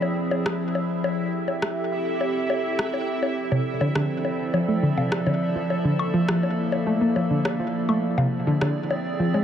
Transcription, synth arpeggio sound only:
3.52 3.60 C3 medium
3.81 3.89 D3 loud
3.95 4.07 D3 loud
4.54 4.66 F3 medium
4.68 4.76 A3 medium
4.83 4.91 D3 medium
4.97 5.05 C3 medium
5.27 5.31 D3 medium
5.56 5.64 F3 medium
5.85 5.93 D3 medium
6.14 6.22 F3 loud
6.28 6.40 F3 loud
6.87 6.99 A3 medium
7.01 7.09 A#3 medium
7.16 7.24 F3 medium
7.30 7.38 D3 medium
7.60 7.64 F3 medium
7.89 7.97 A3 medium
8.18 8.26 C3 loud
8.47 8.55 D3 loud
8.61 8.73 D3 loud
9.20 9.32 F3 medium
9.34 9.42 G#3 medium

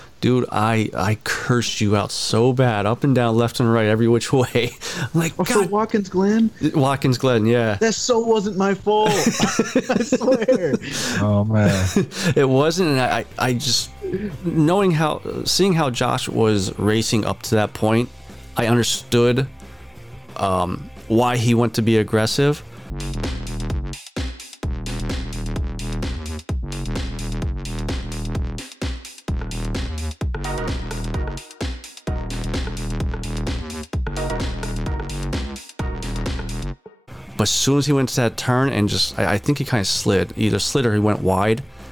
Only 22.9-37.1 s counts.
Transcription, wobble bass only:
22.90 23.11 F#1 medium
23.14 23.45 D#1 loud
23.47 23.68 D#1 loud
23.70 23.92 F#1 medium
24.63 24.97 D#1 loud
25.00 25.31 D#1 loud
25.33 25.54 D#1 loud
25.56 25.78 D#1 medium
25.79 26.14 D#1 loud
26.16 26.37 D#2 loud
26.62 26.84 F#1 loud
26.86 27.17 D#1 loud
27.19 27.40 D#1 loud
27.42 27.64 F#1 loud
27.65 28.00 D#1 loud
28.02 28.33 D#1 loud
28.35 28.57 D#1 medium
29.28 29.50 D#1 medium
29.51 29.86 D#1 loud
29.88 30.09 D#2 loud
30.34 30.56 F#1 medium
30.58 30.89 D#1 loud
30.91 31.13 D#1 loud
31.14 31.36 F#1 loud
32.07 32.42 D#1 medium
32.44 32.75 D#1 loud
32.77 32.99 D#1 loud
33.00 33.22 D#1 loud
33.23 33.58 D#1 medium
33.60 33.81 D#2 loud
34.07 34.28 F#1 loud
34.30 34.61 D#1 loud
34.63 34.85 D#1 loud
34.86 35.08 F#1 medium
35.09 35.31 F#1 loud
35.33 35.54 C#2 loud
35.79 36.01 D#1 medium
36.03 36.24 D#1 loud
36.26 36.60 D#1 loud
36.62 36.71 F#1 loud

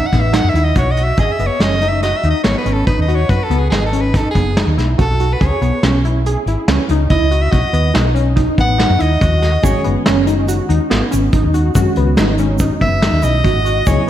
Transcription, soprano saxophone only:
0.06 0.22 F#5 medium
0.20 0.36 E5 medium
0.35 0.51 F#5 medium
0.49 0.66 E5 medium
0.65 0.77 D#5 medium
0.78 0.93 C#5 medium
0.91 1.05 D#5 medium
1.04 1.18 E5 medium
1.20 1.34 D#5 medium
1.32 1.48 E5 medium
1.47 1.63 C#5 medium
1.61 1.90 D#5 medium
1.89 2.02 E5 medium
2.03 2.18 D#5 medium
2.17 2.30 E5 medium
2.30 2.43 D#5 medium
2.44 2.57 C#5 medium
2.58 2.74 B4 medium
2.73 2.86 A4 medium
2.87 3.00 B4 medium
3.02 3.17 D#5 medium
3.15 3.31 C#5 medium
3.30 3.45 B4 medium
3.44 3.60 A4 medium
3.58 3.70 G#4 medium
3.70 3.84 G#4 medium
3.86 4.02 A4 medium
4.01 4.18 B4 medium
4.17 4.30 A4 medium
4.31 4.69 G#4 medium
5.01 5.35 A4 medium
5.33 5.47 B4 medium
5.46 5.86 C#5 medium
7.10 7.43 D#5 medium
7.42 7.53 E5 medium
7.51 7.94 D#5 medium
8.60 9.02 F#5 medium
9.01 9.66 D#5 medium
9.65 9.86 C#5 medium
12.81 13.26 E5 medium
13.24 13.89 D#5 loud
13.87 14.09 C#5 medium

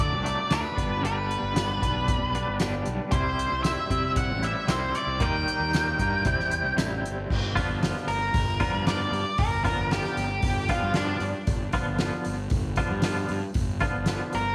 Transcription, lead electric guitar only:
0.00 0.53 D5 medium
0.53 1.00 B4 medium
1.06 2.57 B4 medium
3.12 3.60 C5 medium
3.63 4.12 E5 loud
4.17 4.43 F#5 medium
4.44 4.70 E5 medium
4.71 4.96 C5 medium
4.95 5.22 D5 medium
5.22 6.74 G5 medium
8.08 8.84 A#4 medium
8.87 9.37 D5 medium
9.39 9.63 A#4 medium
9.64 9.90 A#4 medium
9.92 10.67 G4 medium
10.71 10.95 F4 medium
10.96 11.20 D4 loud
14.35 14.55 A#4 medium

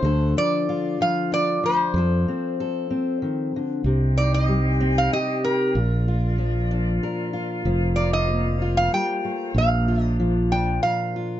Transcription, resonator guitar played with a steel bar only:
0.00 0.33 C5 medium
0.38 1.01 D5 medium
1.02 1.33 F5 medium
1.34 1.65 D5 medium
1.66 3.51 C5 medium
4.17 4.34 D5 medium
4.34 4.98 D#5 medium
4.98 5.13 F5 medium
5.13 5.42 D#5 medium
5.44 6.67 A#4 medium
7.96 8.13 D5 medium
8.13 8.77 D#5 medium
8.77 8.93 F5 medium
8.94 9.58 G5 medium
9.58 10.03 F5 medium
10.03 10.17 D#5 medium
10.52 10.82 G5 medium
10.83 11.27 F5 medium

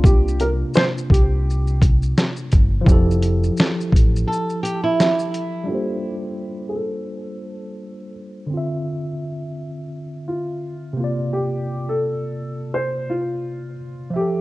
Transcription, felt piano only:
0.05 0.41 G4 medium
0.41 0.49 A#4 medium
0.76 0.83 C5 loud
1.11 1.77 G4 medium
5.69 6.72 G4 medium
6.69 6.75 G#4 medium
6.75 8.12 A4 medium
10.28 11.37 F4 medium
11.33 11.91 G4 medium
11.89 12.77 A4 loud
12.74 13.11 C5 loud
13.10 14.12 F4 medium
14.16 14.41 G4 medium

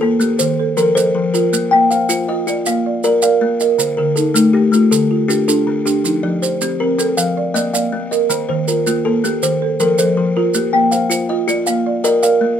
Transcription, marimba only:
0.00 0.40 A#3 medium
0.00 0.40 F4 medium
0.22 0.78 G4 medium
0.40 0.59 D#3 medium
0.59 0.77 A4 medium
0.79 0.96 A4 medium
0.97 1.34 F3 medium
0.97 1.53 A4 medium
1.34 1.72 F4 medium
1.73 2.10 A#3 medium
1.92 2.10 C5 medium
2.11 2.67 C5 medium
2.29 2.66 F4 medium
2.48 2.85 D5 medium
2.67 3.04 A#3 medium
2.86 3.03 D5 medium
3.04 3.22 D5 medium
3.23 3.60 A#4 medium
3.23 3.80 D5 medium
3.61 3.98 A#4 medium
3.98 4.36 D3 medium
4.17 4.34 D#4 medium
4.35 4.92 D#4 medium
4.55 4.92 A3 medium
4.74 5.10 F4 medium
4.92 5.30 D3 medium
5.11 5.29 F4 medium
5.30 5.47 F4 medium
5.48 5.85 D4 medium
5.48 6.05 F4 medium
5.86 6.24 D4 medium
6.05 6.43 D#4 medium
6.23 6.61 F3 medium
6.43 6.60 G4 medium
6.61 7.18 G4 medium
6.80 7.18 C4 medium
7.00 7.56 A4 medium
7.18 7.36 F3 medium
7.37 7.55 D5 medium
7.56 7.73 D5 medium
7.74 8.12 A#3 medium
7.74 8.30 D5 medium
8.12 8.49 A#4 medium
8.50 8.87 D#3 medium
8.68 8.86 F4 medium
8.87 9.43 F4 medium
9.06 9.43 A#3 medium
9.24 9.80 G4 medium
9.43 9.62 D#3 medium
9.62 9.80 A4 medium
9.81 9.98 A4 medium
9.99 10.37 F3 medium
9.99 10.55 A4 medium
10.37 10.74 F4 medium
10.55 10.92 G4 medium
10.74 11.11 A#3 medium
10.93 11.10 C5 medium
11.11 11.67 C5 medium
11.30 11.67 F4 medium
11.49 11.85 D5 medium
11.67 12.05 A#3 medium
11.86 12.04 D5 medium
12.05 12.22 D5 medium
12.23 12.60 A#4 medium
12.23 12.60 D5 medium

